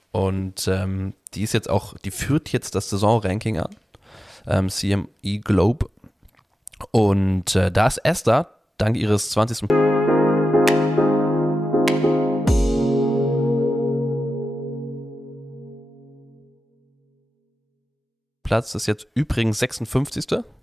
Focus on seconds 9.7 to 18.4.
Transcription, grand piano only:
Already playing: C4 D#4 F4 G#4
10.07 C4 D#4 F4 A#4
10.53 C4 D#4 F4 G#4
10.97 C4 D#4 F4 G#4
11.73 C4 D#4 F4 G#4
12.03 C4 D#4 F4 G#4
12.45 A#3 C#4 F4 G#4

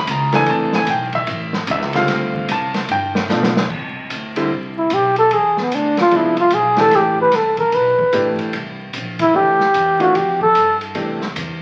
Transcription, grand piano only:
0.11 A#5
0.33 E3 A3 D4 A4 G#5
0.50 A5
0.75 G#5
0.90 G5
1.15 E5
1.71 E5
1.94 D3 G3 C4 F4 F5
2.52 A5
2.92 G5
3.30 F3 A3 B3 D4
4.37 D3 G3 C4 E4
6.12 F3 G#3 B3 D4
6.78 E3 A3 D4 G4
8.13 E3 A3 D4 G4
9.34 E3 A3 D4 G4
10.00 E3 A3 D4 F4
10.95 E3 A3 D4 G4

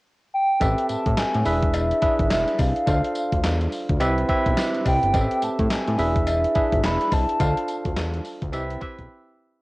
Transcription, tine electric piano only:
0.60 C4 G4 A4 B4 E5
1.45 D4 E4 G#4 B4 E5
2.02 D4 E4 G#4 B4 E5
2.86 D4 F4 A4 C5 F5
4.00 C4 E4 G4 B4 E5
4.28 C4 E4 G4 B4 E5
5.13 C4 G4 A4 B4 D#5
5.21 E5
5.98 D4 E4 G#4 B4 E5
6.55 D4 E4 G#4 B4 E5
7.40 D4 F4 A4 C5 F5
8.53 C4 E4 G4 B4 E5
8.81 C4 E4 G4 B4 E5

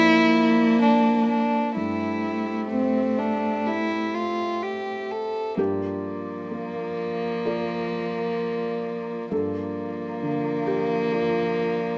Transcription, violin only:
Already playing: E4
0.82 D4
1.29 D4
1.77 E4
2.71 C4
3.18 D4
3.67 E4
4.15 F4
4.63 G4
5.11 A4
5.60 A#3
9.32 A#3

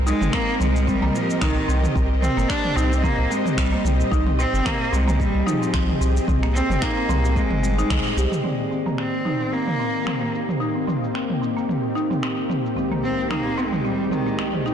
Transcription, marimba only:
0.07 D#4
0.21 C4
0.33 C4
0.60 C4
0.87 C4
1.02 A#3
1.41 D#4
1.56 C4
1.68 C4
1.95 C4
2.22 C4
2.37 A#3
2.77 D#4
2.92 C4
3.04 C4
3.31 C4
3.58 C4
3.73 A#3
4.12 D#4
4.26 C4
4.39 C4
4.66 C4
4.93 C4
5.08 A#3
5.47 D#4
5.62 C4
5.74 C4
6.01 C4
6.28 C4
6.43 A#3
6.82 D#4
6.97 C4
7.09 C4
7.36 C4
7.63 G3
7.78 D#4
8.17 G4
8.44 C4
8.71 C4
8.86 A#3
9.25 D#4
9.40 C4
9.52 C4
9.79 C4
10.06 C4
10.21 A#3
10.60 D#4
10.75 C4
10.87 C4
11.14 C4
11.42 C4
11.57 A#3
11.95 D#4
12.10 C4
12.23 C4
12.49 C4
12.77 C4
12.92 A#3
13.31 D#4
13.46 C4
13.58 C4
13.85 C4
14.12 C4
14.27 A#3
14.66 D#4

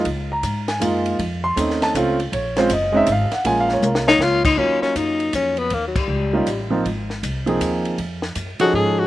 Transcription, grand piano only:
0.32 A#5
0.68 G#5
0.80 G#3 A#3 D#4 F4
1.44 C6
1.56 A3 C4 C#4 D#4
1.83 A5
1.95 A3 C4 C#4 F4
2.33 C#5
2.57 G#3 C4 C#4 F4 C5
2.73 D#5
2.92 G#3 C4 C#4 D#4
2.97 E5
3.12 F5
3.34 F#5
3.44 G#3 A#3 C#4 F4 G#5
3.60 F5
3.73 C#5
3.84 A#4
4.07 C#5
4.57 F#3 A#3 C#4 D#4 F4
6.33 G3 A#3 C#4 D#4 F4
6.70 F3 A#3 C4 D#4 F4
7.46 F3 A#3 C4 D#4 G#4
8.60 F3 C#4 D#4 G#4 A4

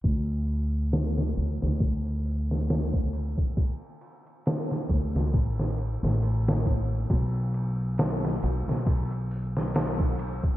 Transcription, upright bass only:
0.04 D2
1.37 D2
1.63 D2
4.90 D2
5.15 D2
5.34 A1
6.03 A1
7.10 B1
8.43 B1
8.68 B1

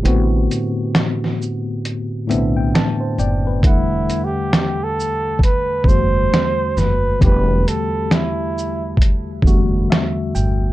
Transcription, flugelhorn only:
3.64 E4
4.24 G4
4.84 A4
5.44 B4
5.88 C5
6.78 B4
7.23 B4
7.68 A4
8.13 E4

